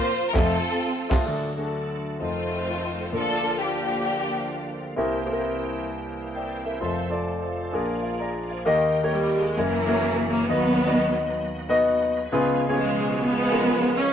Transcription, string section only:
Already playing: F4 C5
0.29 A#4
0.36 C4 F4 A4
2.21 A3 C4 F4
3.14 D4 F4 A4
3.59 A#3 D4 G4
9.12 G3
9.40 G#3
9.58 C#3 E3 A#3
10.30 A#3
10.48 D#3 F#3 B3
12.76 B2 F3 G#3
13.22 F3 G#3 B3
13.98 C#4

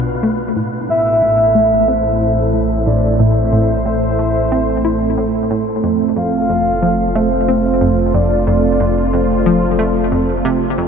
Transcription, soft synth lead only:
0.90 E5
1.88 C5
2.87 D5
3.20 E5
3.86 E5
6.17 F5
7.16 C5
8.14 D5
8.47 D5
9.13 C5

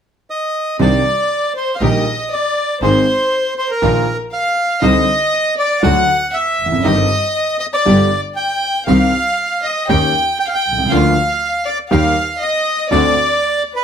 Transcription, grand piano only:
0.79 C2 C3 D#3 C4 D4 G4
1.81 A#1 A#2 D#3 G3 A#3 G4
2.82 G#1 G#2 D#3 G#3 C4 G#4
3.82 A#1 A#2 D#3 F3 A#3 F4
4.82 C2 C3 D3 G3 C4 D#4
5.83 D2 D3 F#3 A3 F#4
6.66 E2
6.72 F2
6.78 F#2
6.84 G1 G2 D#3 G3 C4 G4
7.85 G1 G2 D3 G3 B3 G4
8.87 C2 C3 D#3 G3 C4 G4
9.89 D#2 D#3 A#3 C#4 G4
10.72 B1
10.78 C2
10.86 C#2
10.91 D2 D3 F3 A#3 F4
11.91 D#2 D#3 G3 A#3 G4
12.91 D2 D3 A3 C4 F#4

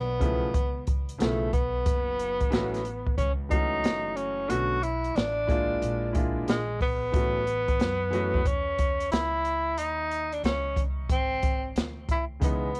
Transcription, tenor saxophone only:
Already playing: B3
1.20 A3
1.53 B3
3.18 C#4
3.51 D#4
4.17 C#4
4.50 F#4
4.83 E4
5.16 D4
6.49 G#3
6.82 B3
8.47 C#4
9.12 E4
9.78 D#4
10.33 D4
10.45 C#4
11.11 C4
12.11 E4
12.45 B3

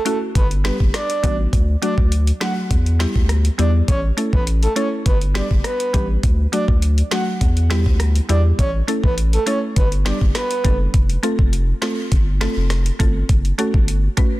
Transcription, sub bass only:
0.35 G1
0.80 F#1
1.24 A1
1.53 D2
1.98 D2
2.71 E2
3.15 D2
3.59 E2
3.88 A1
4.33 A1
5.06 G1
5.51 F#1
5.94 A1
6.23 D2
6.68 D2
7.41 E2
7.86 D2
8.29 E2
8.59 A1
9.04 A1
9.76 G1
10.21 F#1
10.65 F#1
10.94 F1
11.39 F1
12.12 G1
12.57 F1
13.00 G1
13.29 F#1
13.74 G1

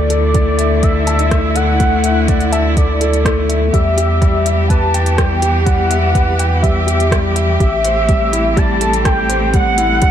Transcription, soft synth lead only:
Already playing: D5
0.83 E5
1.56 F#5
2.52 E5
2.77 D5
3.72 E5
4.68 A5
5.17 G5
5.64 F#5
6.62 E5
7.62 E5
8.57 A5
9.06 G5
9.55 F#5

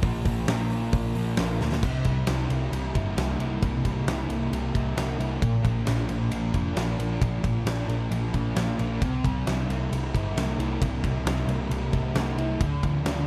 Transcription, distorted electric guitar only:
0.02 A#2 F3 A#3
0.48 A#2 F3 A#3
1.15 F3 A#3
1.38 A#2 F3 A#3
1.61 F3 A#3
1.84 C3
2.06 G3
2.29 E4
2.51 A#3
2.72 G3
2.95 E4
3.17 A#3
3.40 E4
3.62 C3
3.85 G3
4.08 E4
4.31 A#3
4.53 G3
4.74 E4
4.96 A#3
5.19 E4
5.41 A#2
5.63 F3
5.85 D4
6.09 A#3
6.31 F3
6.53 D4
6.75 A#3
6.98 D4
7.20 A#2
7.43 F3
7.66 D4
7.88 A#3
8.11 F3
8.33 D4
8.55 A#3
8.79 D4
9.01 C3
9.25 G3
9.47 E4
9.70 A#3
9.92 G3
10.14 E4
10.37 A#3
10.59 E4
10.81 C3
11.04 G3
11.26 E4
11.49 A#3
11.71 G3
11.92 E4
12.15 A#3
12.38 E4
12.61 D3
12.84 F3
13.06 D4

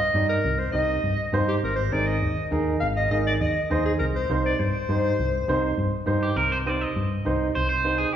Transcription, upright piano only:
0.14 D#4 G4 D5
0.73 D#4 G4 D#5
1.32 D#4 G4 C5
1.92 D#4 G#4 A#4
2.51 D#4 G#4 A#4
3.11 D#4 G#4 A#4
3.70 D#4 G#4 C5
4.29 D#4 G4 C5
4.89 D#4 G4 C5
5.48 D#4 G4 C5
6.06 D#4 G4 C5
6.66 D#4 G4 C5
7.25 D#4 G4 C5
7.84 D#4 G4 C5

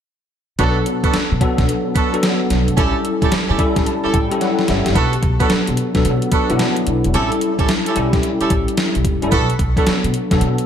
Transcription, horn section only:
0.59 B3 D4 F#4 A4
1.03 B3 D4 F#4 A4
1.95 B3 D4 F#4 A4
2.77 C#4 E4 G4 A4
3.22 C#4 E4 G4 A4
3.49 C#4 E4 G4 A4
4.04 C#4 E4 G4 A4
4.95 B3 D4 F#4 A4
5.40 B3 D4 F#4 A4
6.32 B3 D4 F#4 A4
7.14 C#4 E4 G4 A4
7.59 C#4 E4 G4 A4
7.86 C#4 E4 G4 A4
8.40 C#4 E4 G4 A4
9.32 B3 D4 F#4 A4
9.77 B3 D4 F#4 A4

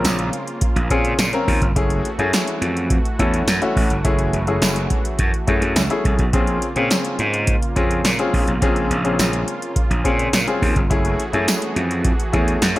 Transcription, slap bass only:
0.05 A#1
0.76 A#1
0.91 A#2
1.19 A#2
1.48 D#2
1.62 G1
1.76 F#1
2.19 F#2
2.61 F2
3.19 E2
3.47 F#2
3.76 A1
3.90 G1
4.05 F#1
4.33 F#1
4.62 F#1
5.19 F#2
5.48 F#2
5.62 F#2
5.76 C#2
6.05 C2
6.19 B1
6.33 A#1
6.76 A#2
7.19 G#2
7.76 F2
8.05 A#2
8.34 A#1
8.47 B1
8.62 A#1
8.90 A#1
9.19 A#1
9.90 A#1
10.05 A#2
10.33 A#2
10.62 D#2
10.76 G1
10.91 F#1
11.33 F#2
11.76 F2
12.34 E2
12.62 F#2

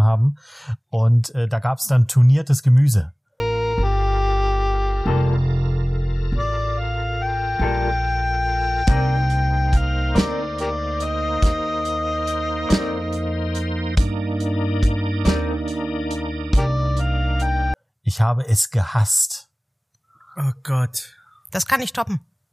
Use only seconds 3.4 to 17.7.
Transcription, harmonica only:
Already playing: A#4
3.84 G4
6.38 D5
6.79 F5
7.23 G5
9.77 F5
10.19 D5
10.61 G4 A#4 D5
11.04 D#5
16.58 G4 A#4 D5
17.01 F5
17.43 G5

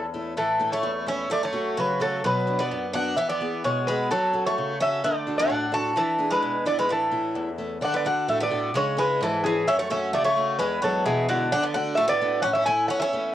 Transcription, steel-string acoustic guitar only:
Already playing: E2
0.14 A3 C#4 E4
0.37 A2
0.59 A3 C#4 E4
0.83 E2
1.06 A3 C#4 E4
1.30 F#2
1.53 A3 C#4 F#4
1.78 C#3
2.00 A3 C#4 F#4
2.24 B2
2.47 B3 D4 F#4
2.71 F#2
2.93 B3 D4 F#4
3.17 E3
3.41 B3 E4 G#4
3.64 B2
3.88 B3 E4 G#4
4.10 F#3
4.33 C#4 F#4 A4
4.58 C#3
4.80 C#4 F#4 A4
5.04 D3
5.27 D4 F#4 A4
5.50 A2
5.72 D4 F#4 A4
5.96 E3
6.18 D4 E4 G#4
6.42 B2
6.65 D4 E4 G#4
6.89 A2
7.11 A3 C#4 E4
7.35 E2
7.58 A3 C#4 E4
7.81 D3
8.05 A3 D4 F#4
8.28 A2
8.51 A3 D4 F#4
8.74 C#3
8.97 G#3 C#4 E4
9.21 G#2
9.44 G#3 C#4 E4
9.68 F#2
9.90 A3 C#4 F#4
10.14 C#3
10.37 A3 C#4 F#4
10.60 E2
10.84 G#3 B3 E4
11.06 B2
11.29 G#3 B3 E4
11.53 D3
11.74 A3 D4 F#4
11.98 A2
12.21 A3 D4 F#4
12.44 A2
12.67 A3 C#4 E4
12.90 E2
13.13 A3 C#4 E4

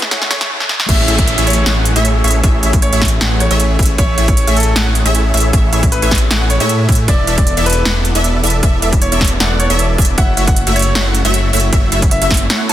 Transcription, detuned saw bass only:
0.89 A1
1.08 A1
1.38 A1
1.66 A1
1.96 A1
2.24 A1
2.44 A1
2.63 A1
2.93 A1
3.21 A1
3.51 A1
3.79 A1
3.98 A1
4.18 A1
4.47 A1
4.76 A1
5.05 A1
5.34 A1
5.53 A1
5.73 A1
6.02 A1
6.31 A1
6.60 A2
6.89 A2
7.08 E1
7.27 E1
7.57 E1
7.86 E1
8.15 E1
8.44 E1
8.63 E1
8.82 E1
9.12 E1
9.40 E1
9.70 E1
9.98 E1
10.18 F#1
10.37 F#1
10.67 F#1
10.95 F#1
11.25 F#1
11.53 F#1
11.73 F#1
11.92 F#1
12.22 F#1

